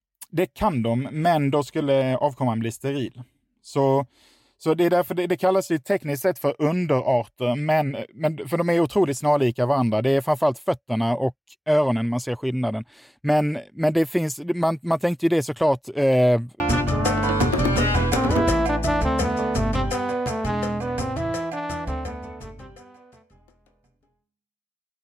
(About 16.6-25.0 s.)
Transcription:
Already playing: F4 F5 F6
16.69 G1 F3, cowbell, high conga, low timbale, low agogo, maracas
16.73 D4
16.87 D4 D5 D6, cowbell, high conga, maracas
16.91 D3 A3
17.05 cowbell, high timbale, low agogo, maracas
17.17 high timbale
17.22 D3 B3 B4 B5, high conga, low agogo, maracas
17.29 high timbale
17.40 cowbell, high bongo, high conga, low timbale, low agogo, maracas
17.52 high bongo, high timbale
17.58 E1 G3 D4 D5 D6, cowbell, high conga, maracas
17.64 high bongo, low timbale
17.76 G#3, cowbell, high conga, low timbale, low agogo, maracas
17.94 E3 B3 B4 B5, low conga, low agogo, maracas
18.00 low timbale
18.12 A1 D3 C4, cowbell, low bongo, low timbale, low agogo, maracas
18.24 low bongo, low timbale
18.29 B3 B4 B5, cowbell, low conga, maracas
18.34 E4, low bongo, low timbale
18.47 A1 E3 E4 E5, cowbell, high conga, low agogo, maracas
18.65 D4, high conga, low agogo, maracas
18.83 E3 D4 E4 E5, cowbell, high conga, low timbale, maracas
19.01 D2 A3 C4 A4 D5, high conga, low agogo, maracas
19.19 A3 B3 A4 D5, cowbell, high conga, low conga, low agogo, maracas
19.37 A3 A4 D5, maracas
19.55 G1 A3, cowbell, high conga, low timbale, low agogo, maracas
19.73 G3 C4 G4 G5, cowbell, high conga, maracas
19.91 B3, cowbell, high conga, low agogo, maracas
20.09 B3 B4 D5, high conga, low agogo, maracas
20.26 A3, cowbell, high conga, low timbale, low agogo, maracas
20.44 E1 G#3 G#4 G#5, cowbell, high conga, maracas
20.62 cowbell, high conga, low agogo, maracas
20.80 B3 B4 D5, high conga, low agogo, maracas
20.98 A1 C4, cowbell, high conga, low timbale, low agogo, maracas
21.16 E3 E4 E5, cowbell, high conga, maracas
21.33 E3 E4 E5, cowbell, high conga, low agogo, maracas
21.51 D4, high conga, low agogo, maracas
21.69 E3 E4 E5, cowbell, high conga, low timbale, maracas
21.87 D2 A3 C4 A4 D5, high conga, low agogo, maracas
22.05 A3 B3 A4 D5, cowbell, high conga, low conga, low agogo, maracas
22.23 A3 A4 D5, high conga, low conga, maracas
22.40 G1 A3, cowbell, high conga, low timbale, low agogo, maracas
22.59 G3 C4 G4 G5, cowbell, high conga, maracas
22.76 B3, cowbell, high conga, low agogo, maracas
22.94 B3 B4 D5, high conga, low agogo, maracas
23.12 A3, cowbell, high conga, low timbale, low agogo, maracas
23.30 E1 G#3 G#4 G#5, cowbell, high conga, maracas
23.48 cowbell, high bongo, high conga, low agogo, maracas
23.65 B3 B4 D5, low bongo, high conga, low agogo, maracas
23.83 E1, cowbell, high conga, low timbale, low agogo, maracas
24.01 G#3 G#4 G#5, cowbell, low bongo, high conga, maracas

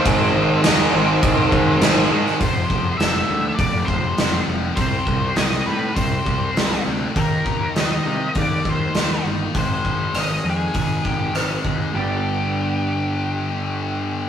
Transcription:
Already playing: C4
0.04 G#1 G#2 D#3 G#3, kick, crash
0.35 G#1
0.62 D#2 G#2 D#3 G#3 D#4, snare, crash
0.91 G#1 G#2 D#3 G#3 C4
1.22 C2 G#2 D#3 G#3, kick, crash
1.52 D#2, kick
1.80 G#1 G#2 D#3 G#3, snare, crash
2.10 G#2 D#3 G#3
2.27 snare
2.40 F1 F2 C3 F3 C5, kick, open hi-hat
2.70 F1, kick
2.97 F1 F2 C3 F3 E5, snare, open hi-hat
3.28 D2 F2 C3 F3 A3
3.55 F1 F2 C3 D5, kick, open hi-hat
3.60 F3
3.85 F1 A3 C5, kick
4.17 F1 F2 C3 F3 C4, snare, open hi-hat
4.48 F1 F2 C3 F3
4.76 C2 C3 G3 C4 C5, kick, open hi-hat
5.07 C2, kick
5.36 C2 C3 G3 C4 D#5, snare, open hi-hat
5.52 snare
5.66 A2 C3 G3 C4 B4
5.96 C2 C3 G3 C4 C5, kick, open hi-hat
6.25 C2 G3, kick
6.57 C2 C3 G3 C4, snare, open hi-hat
6.73 snare
6.86 D2 C3 G3 C4
7.15 D#2 D#3 A#3 D#4 A#4, kick, open hi-hat
7.46 D#2, kick
7.76 D#2 D#3 A#3 D#4 D#5, snare, open hi-hat
8.05 C3 D#3 G3 A#3 D#4
8.35 D#2 D#3 A#3 D#4 D5, kick, open hi-hat
8.64 D#2 G3, kick
8.69 C5
8.95 D#2 D#3 A#3 D#4, snare, open hi-hat
9.24 G1 D#3 A#3 D#4
9.55 G#1 G#2 D#3 G#3 C5, kick, open hi-hat
9.85 G#1, kick
10.14 G#1 G#2 D#3 G#3, cross-stick, open hi-hat
10.20 D#5
10.44 F2 G#2 D#3 G#3
10.50 G#4
10.74 G#1 G#2 D#3 G#3, kick, open hi-hat
11.05 G#1 G#3 G4, kick
11.32 G#1 G#2 D#3 G#3 C4, cross-stick, open hi-hat
11.64 D#2 G#2 D#3 G#3, kick
11.93 G1 G2 D3 G4
11.97 G3 B3 D4

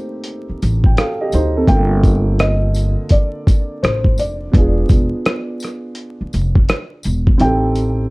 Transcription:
Already playing: A3 A#3 C4 D#4 G4 C5
0.24 closed hi-hat
0.49 muted upright bass stroke
0.62 A1, closed hi-hat, tambourine
0.84 G5, kick
0.97 A4 F5, cross-stick, closed hi-hat
1.21 G4 D#5
1.32 D2 D#4 C5, closed hi-hat, tambourine
1.57 C4 A4
1.67 G1 D3 A#3 G5, kick, closed hi-hat
1.71 F4 A4
2.03 kick, closed hi-hat, tambourine
2.39 D#5, cross-stick, closed hi-hat
2.74 closed hi-hat, tambourine
3.09 D5, kick, closed hi-hat
3.47 kick, closed hi-hat, tambourine
3.83 A1 C5, cross-stick, closed hi-hat
4.04 kick
4.18 F1 D5, closed hi-hat, tambourine
4.52 E1 B3 D4, kick, closed hi-hat
4.57 F4 G#4
4.89 E1, kick, closed hi-hat, tambourine
5.26 cross-stick, closed hi-hat
5.60 closed hi-hat, tambourine
5.65 cross-stick
5.95 closed hi-hat
6.21 muted upright bass stroke
6.33 F1, closed hi-hat, tambourine
6.55 kick
6.69 cross-stick, closed hi-hat
7.03 E1, closed hi-hat, tambourine
7.27 kick
7.38 A1 C4 D#4 G5, closed hi-hat
7.42 G4 A4
7.75 closed hi-hat, tambourine

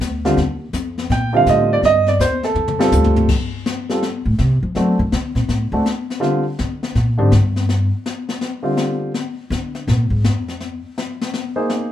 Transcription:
0.00 D2, kick, snare, hi-hat pedal
0.25 D3 G3 C4 F4, snare
0.37 D#2, brush sweep, kick, snare
0.73 F2, kick, snare, hi-hat pedal
0.98 snare
1.10 A#2 G5, brush sweep, kick, snare
1.33 D3 G3 C4 F4 F5
1.46 A2 D#5, kick, snare, hi-hat pedal
1.73 D5
1.82 G2 D5 D#5, brush sweep, kick, snare
2.07 D5, snare
2.19 D#2 C5, kick, snare, hi-hat pedal
2.43 A4, snare
2.55 F2, mid tom
2.68 mid tom
2.79 G3 C4 F4 A4, snare
2.92 D2, floor tom, hi-hat pedal
3.04 floor tom
3.16 floor tom
3.29 brush sweep, kick, snare, crash
3.66 snare
3.89 G3 C4 F4 A4, snare
4.02 brush sweep, snare
4.25 A2
4.39 C3, snare
4.63 F3
4.75 F#3 A3 C4 D4 F#4, brush sweep, snare
4.99 D#3
5.12 D3, snare
5.35 A#2, snare
5.48 A2, brush sweep, snare
5.72 D2 A3 C4 D4 F#4
5.86 snare
6.10 snare
6.20 D3 G3 C4 F4, brush sweep, snare
6.59 D3, snare
6.83 snare
6.95 A#2, brush sweep, snare
7.17 G#2 D3 G3 C4 D4
7.32 G2, snare
7.56 snare
7.69 brush sweep, snare
8.06 snare
8.29 snare
8.41 brush sweep, snare
8.63 D3 G3 C4 F4
8.77 snare
9.14 brush sweep, snare
9.50 D3, snare
9.75 snare
9.87 A#2, brush sweep, snare
10.10 G#2
10.24 F2, snare
10.48 snare
10.60 brush sweep, snare
10.98 snare
11.21 snare
11.34 brush sweep, snare
11.56 A#3 D#4 G#4 C5
11.70 snare

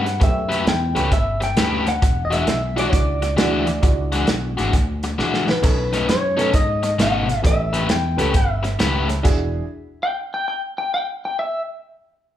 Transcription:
Already playing: G2 F#5
0.06 muted overdriven electric guitar stroke, snare, closed hi-hat
0.20 F#2 A3 B3 C#4 G4 E5, muted overdriven electric guitar stroke, kick, snare, closed hi-hat
0.49 A3 C#4 G4 B4, snare, closed hi-hat
0.65 E2 G5, muted overdriven electric guitar stroke, snare, closed hi-hat
0.95 C#2 A3 B3 C#4 G4 B4, snare, closed hi-hat
1.11 G1 E5, muted overdriven electric guitar stroke, kick, snare, closed hi-hat
1.41 G5, muted overdriven electric guitar stroke, snare, closed hi-hat
1.56 D2 A3 C#4 G4 B4, snare, closed hi-hat
1.86 F#5, muted overdriven electric guitar stroke, snare, closed hi-hat
2.02 E1, muted overdriven electric guitar stroke, kick, snare, closed hi-hat
2.25 D#5
2.31 E3 G#3 D4 F#4 E5, snare, closed hi-hat
2.47 B1, muted overdriven electric guitar stroke, snare, closed hi-hat
2.76 E3 G#3 D4 E4 F#4 D5, snare, closed hi-hat
2.90 C#2 C#5 D5, muted overdriven electric guitar stroke, kick, snare, closed hi-hat
3.22 muted overdriven electric guitar stroke, snare, closed hi-hat
3.36 D2 E3 G#3 D4 E4 F#4, snare, closed hi-hat
3.66 muted overdriven electric guitar stroke, snare, closed hi-hat
3.81 C#2 G#3 D4 E4 F#4, muted overdriven electric guitar stroke, kick, snare, closed hi-hat
4.12 E3 G#3 D4 F#4, snare, closed hi-hat
4.27 B1, muted overdriven electric guitar stroke, snare, closed hi-hat
4.57 G#1 E3 G#3 D4 F#4, snare, closed hi-hat
4.73 D2, muted overdriven electric guitar stroke, kick, snare, closed hi-hat
5.03 muted overdriven electric guitar stroke, snare, closed hi-hat
5.18 A#1 E3 G#3 D4 F#4, snare
5.34 snare
5.48 B4, muted overdriven electric guitar stroke, snare
5.62 B1 B3 C#4 D#4 A4, muted overdriven electric guitar stroke, kick, snare, closed hi-hat, splash
5.93 B2 A3 C#4 D#4, snare, closed hi-hat
6.08 F#2 C#5, muted overdriven electric guitar stroke, snare, closed hi-hat
6.37 B2 A3 B3 C#4 D#4 A4, snare, closed hi-hat
6.53 G#2 D#5, muted overdriven electric guitar stroke, kick, snare, closed hi-hat
6.83 muted overdriven electric guitar stroke, snare, closed hi-hat
6.98 G#1 B2 A3 C#4 D#4 F#5, snare, closed hi-hat
7.27 muted overdriven electric guitar stroke, snare, closed hi-hat
7.42 A1 B3 C#4 G4 A4, muted overdriven electric guitar stroke, kick, snare, closed hi-hat
7.47 E5
7.73 A3 C#4 G4 B4, snare, closed hi-hat
7.89 E2 G5, muted overdriven electric guitar stroke, snare, closed hi-hat
8.17 C#2 A3 B3 C#4 G4 A4 B4, snare, closed hi-hat
8.34 G1 E5, muted overdriven electric guitar stroke, kick, snare, closed hi-hat
8.63 muted overdriven electric guitar stroke, snare, closed hi-hat
8.79 C#2 A3 C#4 G4 B4, snare, closed hi-hat
9.09 muted overdriven electric guitar stroke, snare, closed hi-hat
9.23 E1 D4 E4 F#4 G#4, muted overdriven electric guitar stroke, kick, snare, closed hi-hat, crash
10.03 G5
10.34 G5
10.48 G5
10.78 G5
10.94 G5
11.25 G5
11.39 E5

